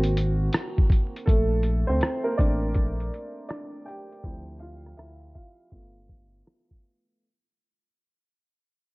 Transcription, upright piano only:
Already playing: A#3 C4 F#4 F#5
1.26 A3 A4
1.87 C4 C5
2.24 A#3 A#4
2.38 A3 C4 D4 D5
3.49 D4 D5
3.86 G4 G5
4.24 F3 C4 E4
4.60 F4 F5
4.97 E4 E5
5.35 F4 F5
5.72 A3 B3 F4

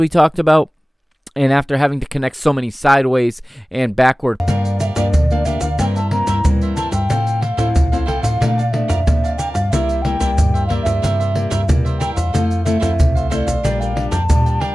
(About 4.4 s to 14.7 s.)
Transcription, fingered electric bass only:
4.48 G2
4.96 G2
5.14 D2
5.62 D2
5.80 G2
6.27 G2
6.45 G3
6.92 G2
7.10 A2
7.58 A2
7.75 C2
8.23 A2
8.41 A#2
8.89 F2
9.07 A#3
9.55 G2
9.73 C2
10.21 C2
10.38 G2
10.86 G2
11.04 G2
11.52 G2
11.69 C3
12.17 E2
12.34 F2
12.82 F2
12.99 C2
13.47 B1
13.65 A#1
14.12 F2
14.30 A#2

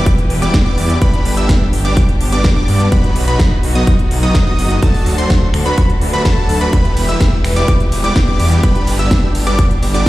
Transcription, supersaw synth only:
Already playing: G3 B3 E4 G4 D5
0.42 G3 B3 E4 G4 D5
0.66 G3 B3 E4 G4 D5
1.01 G3 B3 D4 G4 B4
1.37 G3 B3 D4 G4 E5
1.85 G3 B3 D4 G4 D5
2.33 G3 B3 D4 G4 D5
2.56 G3 B3 D4 G4 D5
2.92 F#3 B3 D#4 F#4 B4
3.28 F#3 B3 D#4 F#4 B4
3.75 F#3 B3 D#4 F#4 D#5
4.23 F#3 B3 D#4 F#4 D#5
4.47 F#3 B3 D#4 F#4 D#5
4.82 F#3 A3 D4 F#4 A4
5.18 F#3 A3 D4 F#4 C5
5.66 F#3 A3 D4 F#4 B4
6.13 F#3 A3 D4 F#4 B4
6.25 F#3 A3 D4 A4
6.61 F#3 A3 D4 F#4 B4
6.73 G3 B3 E4 G4 B4
7.09 G3 B3 E4 G4 E5
7.56 G3 B3 E4 G4 D5
8.04 G3 B3 E4 G4 D5
8.28 G3 B3 E4 G4 D5
8.63 G3 B3 D4 G4 B4
8.99 G3 B3 D4 G4 E5
9.47 G3 B3 D4 G4 D5
9.94 G3 B3 D4 G4 D5

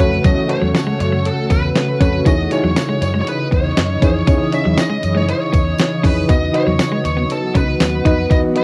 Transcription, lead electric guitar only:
0.00 B4
0.25 D#5
0.51 C#5
1.01 C#5
1.26 A4
1.52 B4
2.02 B4
2.27 D#5
2.52 C#5
3.03 C#5
3.21 C#5
3.28 B4
3.54 C#5
4.04 C#5
4.54 E5
4.80 D#5
5.17 C#5
5.30 C#5
6.06 B4
6.30 D#5
6.56 C#5
7.06 C#5
7.31 A4
7.57 B4
8.07 B4
8.32 D#5
8.57 C#5

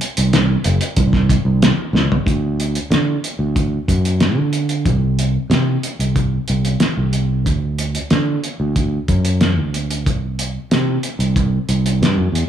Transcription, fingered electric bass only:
0.18 C2
0.65 F#1
0.97 C2
1.45 C2
1.93 C#2
2.26 D2
2.91 D3
3.39 D2
3.88 F#2
4.36 D3
4.85 C2
5.50 C3
5.99 C2
6.50 C2
6.97 C2
7.46 D2
8.13 D3
8.60 D2
9.08 F#2
9.59 D2
10.06 C2
10.72 C3
11.19 C2
11.69 C2
12.01 G2
12.17 F#2
12.32 E2

